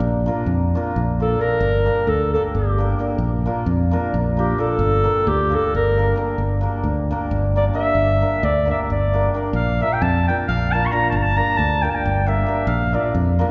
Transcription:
0.00 A#1
0.26 A#3 D4 F4 A#4
0.46 F2
0.75 A#3 D4 F4 A#4
0.96 A#1
1.20 A#3 D4 F4 A4 A#4
1.40 A#3 D4 F4 A#4
1.60 G1
1.86 A#3 D4 G4 A#4
2.07 D2 A4
2.33 A#3 D4 G4 A4 A#4
2.55 G1 G4
2.78 A#3 D4 G4 A#4
2.99 A#3 D4 G4 A#4
3.18 A#1
3.46 A#3 D4 F4 A#4
3.66 F2
3.91 A#3 D4 F4 A#4
4.14 A#1
4.37 A#3 D4 F4 G4 A#4
4.58 A#3 D4 F4 A4 A#4
4.79 G1
5.04 A#3 D4 G4 A#4
5.27 D2 G4
5.50 A#3 D4 G4 A#4
5.55 A4
5.75 G1 A#4
5.97 A#3 D4 G4 A#4
6.16 A#3 D4 G4 A#4
6.38 G1
6.61 A#3 D4 G4 A#4
6.84 D2
7.11 A#3 D4 G4 A#4
7.31 G1
7.56 A#3 D4 G4 A#4 D5
7.74 A#3 D4 G4 A#4 E5
7.95 G1
8.21 A#3 D4 G4 A#4
8.43 D2 D5
8.65 A#3 D4 G4 A#4
8.71 E5
8.90 G1 D5
9.13 A#3 D4 G4 A#4
9.34 A#3 D4 G4 A#4
9.53 A#1 F5
9.80 A#3 D4 F4 A#4 E5
9.93 G5
10.02 F2 A5
10.28 A#3 D4 F4 A#4 G5
10.48 A#1 F5
10.72 A#3 D4 F4 A#4 A5
10.86 C#6
10.91 A#3 D4 F4 A#4 A#5
11.10 G1 A5
11.16 A#5
11.22 A5
11.36 A#3 D4 G4 A#4 A#5
11.57 D2 A5
11.82 A#3 D4 G4 A#4 G5
11.90 A5
11.95 G5
12.05 G1
12.26 A#3 D4 G4 A#4 E5
12.46 A#3 D4 G4 A#4
12.67 A#1 F5
12.92 A#3 D4 F4 A#4 D5
12.99 D5 E5
13.15 F2
13.39 A#3 D4 F4 A#4

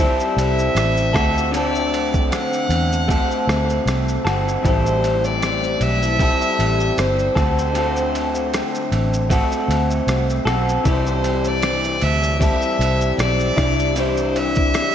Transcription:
Already playing: G3
0.00 C4 E4 A4 C5
0.20 shaker
0.37 C2 E5, ride, shaker
0.59 shaker
0.75 A1, cross-stick, ride, shaker
0.97 shaker
1.13 D2 C4 F#4 A4, kick, cross-stick, ride, shaker
1.38 shaker
1.52 D3 A3 C4 D5, ride, shaker
1.56 F#4 A4
1.75 shaker
1.94 ride, shaker
2.14 kick, shaker
2.31 F#5, cross-stick, ride, shaker
2.53 shaker
2.69 E2, ride, shaker
2.92 shaker
3.08 A3 C4 F#4 A4, kick, ride, shaker
3.31 shaker
3.47 D2, cross-stick, ride, shaker
3.70 shaker
3.86 C2, cross-stick, ride, shaker
4.08 shaker
4.25 G1 C4 F#4 A4, cross-stick, ride, shaker
4.48 shaker
4.62 A1 A2 E3 G3 C4 E4 C5, kick, ride, shaker
4.67 A4
4.86 shaker
5.04 ride, shaker
5.24 D5, shaker
5.42 cross-stick, ride, shaker
5.63 shaker
5.81 B1 E5, ride, shaker
6.03 shaker
6.19 G3 C4 E4 A4, kick, ride, shaker
6.41 shaker
6.59 A1, ride, shaker
6.80 shaker
6.98 G1 C5, cross-stick, ride, shaker
7.19 shaker
7.35 D2 C4 F#4 A4 C5, kick, cross-stick, ride, shaker
7.59 shaker
7.73 D3 A3 C4, ride, shaker
7.77 F#4 A4
7.96 shaker
8.15 ride, shaker
8.35 shaker
8.54 cross-stick, ride, shaker
8.75 shaker
8.92 A1, ride, shaker
9.14 shaker
9.30 A3 C4 F#4 A4, kick, ride, shaker
9.52 shaker
9.68 D2, ride, shaker
9.90 shaker
10.07 C2, cross-stick, ride, shaker
10.30 shaker
10.45 B1 C4 F#4 A4, cross-stick, ride, shaker
10.69 shaker
10.84 C2 C3 E3 G3 C4 C5, kick, ride, shaker
10.88 E4 A4
11.07 shaker
11.24 ride, shaker
11.44 D5, shaker
11.63 cross-stick, ride, shaker
11.84 shaker
12.01 D2 E5, ride, shaker
12.23 shaker
12.39 G3 C4 E4 A4 E5, kick, ride, shaker
12.62 shaker
12.79 C2, ride, shaker
13.01 shaker
13.18 B1 D5, cross-stick, ride, shaker
13.40 shaker
13.56 C2 G3 D4 E4, kick, cross-stick, ride, shaker
13.79 shaker
13.94 C3 E3 G3 D4, ride, shaker
13.99 E4 C5
14.17 shaker
14.36 E5, ride, shaker
14.55 kick, shaker
14.74 cross-stick, ride, shaker

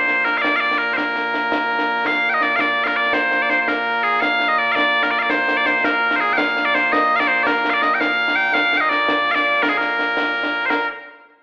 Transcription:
Already playing: A#2 A#3 C5
0.08 snare
0.25 A#4, snare
0.38 D5 F5
0.44 concert bass drum, snare
0.56 F5
0.60 D5, snare
0.71 snare
0.78 A#4
0.94 A#4 C5
0.98 concert bass drum, snare
1.16 snare
1.34 snare
1.52 concert bass drum, snare
1.70 snare
1.79 snare
1.97 snare
2.05 F5, concert bass drum, snare
2.30 G5
2.34 D#5
2.41 D5, snare
2.56 F5, concert bass drum, snare
2.60 D5
2.84 A#4 F5, snare
2.97 D5
3.04 snare
3.13 C5, concert bass drum, snare
3.31 snare
3.42 D5
3.50 C5, snare
3.60 C5
3.68 A#4, concert bass drum, snare
4.03 G#4
4.13 snare
4.21 F5, concert bass drum, snare
4.40 snare
4.48 D#5
4.58 D5
4.72 D5 F5
4.76 concert bass drum, snare
5.03 A#4, snare
5.11 D5
5.19 D5 F5, snare
5.30 C5, concert bass drum, snare
5.48 snare
5.57 D5
5.66 C5, snare
5.84 A#4, concert bass drum, snare
6.11 snare
6.16 C5
6.20 G#4
6.29 G5, snare
6.38 F5, concert bass drum, snare
6.57 snare
6.65 D5
6.75 C5, snare
6.92 D#5, concert bass drum, snare
7.16 D5 F5
7.20 snare
7.28 C5
7.38 snare
7.43 A#4 D5, concert bass drum, snare
7.65 snare
7.70 D5 F5
7.82 D#5, snare
7.94 G5
8.01 F5, concert bass drum, snare
8.28 snare
8.36 G5
8.46 snare
8.54 F5, concert bass drum, snare
8.73 snare
8.77 D#5 G5
8.89 D5, snare
9.08 concert bass drum, snare
9.27 snare
9.31 D5 F5
9.36 snare
9.54 snare
9.63 A#4, concert bass drum, snare
9.69 G#4
9.77 A#4, snare
9.99 snare
10.17 concert bass drum, snare
10.35 snare
10.43 snare
10.61 snare
10.66 C5
10.70 A#4, snare

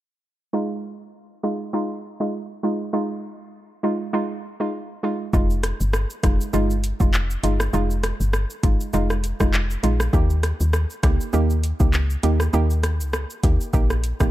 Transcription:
0.53 G#3 D#4 F4
1.43 G#3 D#4 F4
1.73 G#3 D#4 F4
2.20 G#3 D#4 F4
2.63 G#3 D#4 F4
2.93 G#3 D#4 F4
3.83 G#3 D#4 F4
4.13 G#3 D#4 F4
4.60 G#3 D#4 F4
5.03 G#3 D#4 F4
5.33 F1 G#3 D#4 F4, kick, shaker
5.50 shaker
5.63 cross-stick, closed hi-hat, shaker
5.81 G1, shaker
5.93 cross-stick, shaker
6.10 shaker
6.23 F1 G#3 D#4 F4, kick, cross-stick, closed hi-hat, shaker
6.41 shaker
6.53 G1 G#3 D#4 F4, shaker
6.70 shaker
6.84 closed hi-hat, shaker
7.00 F1 G#3 D#4 F4, kick, shaker
7.13 clap, shaker
7.30 shaker
7.43 G1 G#3 D#4 F4, closed hi-hat, shaker
7.60 cross-stick, shaker
7.73 F1 G#3 D#4 F4, shaker
7.90 shaker
8.04 cross-stick, closed hi-hat, shaker
8.20 G1, shaker
8.33 cross-stick, shaker
8.50 shaker
8.63 G#1 G#3 D#4 F4, kick, closed hi-hat, shaker
8.81 shaker
8.93 F1 G#3 D#4 F4, shaker
9.10 cross-stick, shaker
9.24 closed hi-hat, shaker
9.40 F1 G#3 D#4 F4, kick, cross-stick, shaker
9.53 clap, shaker
9.70 shaker
9.83 A#1 G#3 D#4 F4, closed hi-hat, shaker
10.00 cross-stick, shaker
10.13 D#2 A#3 D#4 G4, kick, shaker
10.30 shaker
10.43 cross-stick, closed hi-hat, shaker
10.60 D#2, shaker
10.73 cross-stick, shaker
10.90 shaker
11.03 C#2 A#3 D#4 G4, kick, cross-stick, closed hi-hat, shaker
11.21 shaker
11.33 D#2 A#3 D#4 G4, shaker
11.50 shaker
11.64 closed hi-hat, shaker
11.80 C#2 A#3 D#4 G4, kick, shaker
11.93 clap, shaker
12.10 shaker
12.23 D#2 A#3 D#4 G4, closed hi-hat, shaker
12.40 cross-stick, shaker
12.53 D#2 A#3 D#4 G4, shaker
12.70 shaker
12.83 cross-stick, closed hi-hat, shaker
13.00 C#2, shaker
13.13 cross-stick, shaker
13.30 shaker
13.43 D#2 A#3 D#4 G4, kick, closed hi-hat, shaker
13.61 shaker
13.73 A#1 A#3 D#4 G4, kick, shaker
13.90 cross-stick, shaker
14.04 closed hi-hat, shaker
14.20 A#1 A#3 D#4 G4, kick, cross-stick, shaker

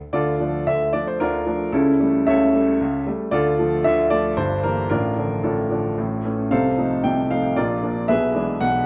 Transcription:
0.13 D2 D3 F4 A4 D5
0.40 F3 A3 D4
0.67 D2 D3 E5
0.93 F3 A3 D4 D5
1.07 C5
1.20 D2 D3 D4 F4 A#4
1.46 F3 A3 D4
1.72 C#2 C#3 C#4 E4 A4
2.00 G3 A3
2.27 C#2 C#3 A4 C#5 E5
2.54 G3 A3
2.80 C#2 C#3
3.07 G3 A3
3.31 D2 D3 F4 A4 D5
3.59 F3 A3
3.84 D2 D3 E5
4.10 F3 A3 D5
4.37 G1 G2 C5
4.63 E3 G3 A#3 A#4
4.90 A1 A2 D4 F4 A#4
5.17 D3 F3 D4
5.43 A1 A2 D4 F4 A4
5.71 D3 F3 D4
5.98 A1 A2
6.25 E3 A3 C#4
6.51 C2 C3 A4 C5 F5
6.78 F3 A3 D#4
7.04 C2 C3 G5
7.31 F3 A3 D#4 F5
7.56 A#1 A#2 F4 A#4 D5
7.83 F3 A#3 D4
8.08 B1 B2 G#4 B4 E5
8.34 E3 G#3 D4
8.61 B1 B2 F#5

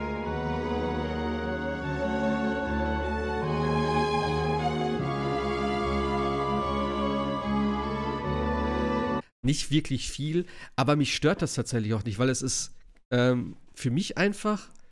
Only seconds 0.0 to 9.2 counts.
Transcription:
Already playing: D2 D3 G#3 A#3 F4 A#4 F5 G#5 A#5
0.05 A#3 G#4
0.24 D#2 D#3 F#3 B3 F#4 B4 F#5
0.45 F#3 A#3
0.63 D#4 F#4 G#4
0.83 F#3 F#4
1.02 F#3 A#3 D#4 A#4 F#5
1.21 A#3 F#4
1.41 F#3 C#4 C#5
1.62 A#3
1.82 D2 D3 F#3 F#4 A5
2.03 F#3 A3 A4 F#5
2.23 F#3 F#4 A5
2.43 A3 A4 F#5
2.62 D2 F#3 E4 F#4 F#5 A5
2.82 A3 A4 F#5
3.02 F#3 F#4 A4 A5
3.21 A3 A4 F#5
3.40 D#2 D#3 D#4 F#4 G#4 F#5 G#5 C6
3.45 G#5
3.59 G#3 C4 G#4
3.64 G#5
3.78 D#4 F#4
3.84 F#5
3.99 C4 G#4 G#5
4.18 D#2 D#4 F#4 G#4 F#5
4.23 F#5
4.38 C4 G#4
4.42 G#5
4.58 D#4 F#4 G#4 F#5
4.63 F#5
4.78 C4 G#4 C5 G#5
4.99 C#2 C#3 G#3 C#4 F4 G#4 F5 B5 C#6 D6
5.19 D4 F4 B5
5.39 C#4 D4 G#4 C#6
5.60 D4 F4 G#4 B5
5.80 C#2 C#4 G#4 D5 C#6
6.00 D4 F4 B5
6.20 C#4 G#4 C#6
6.40 D4 F4 B4 B5
6.59 C#2 C#4 F4 G#4 C#5 C#6
6.80 G#3 D4 F4 B5
6.99 C#4 D4 G#4 C#6
7.20 D4 F4 G#4 B5
7.39 C#2 G#3 G#4 C#6
7.43 C#4
7.60 D4 F4 B5
7.81 A3 C#4 G#4 A4 C#6
8.02 D4 F4 B4 B5
8.20 D2 D3 F#3 A3 B3 F#4 B4 D6
8.24 F#5 A5
8.43 D4 A4 A5
8.63 A3 E4 F#4 F#5
8.83 D4 A4 A5
9.03 D2 A3 F#4 F#5

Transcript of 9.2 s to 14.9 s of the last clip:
nicht wirklich viel, aber mich stört das tatsächlich auch nicht, weil es ist ähm, für mich einfach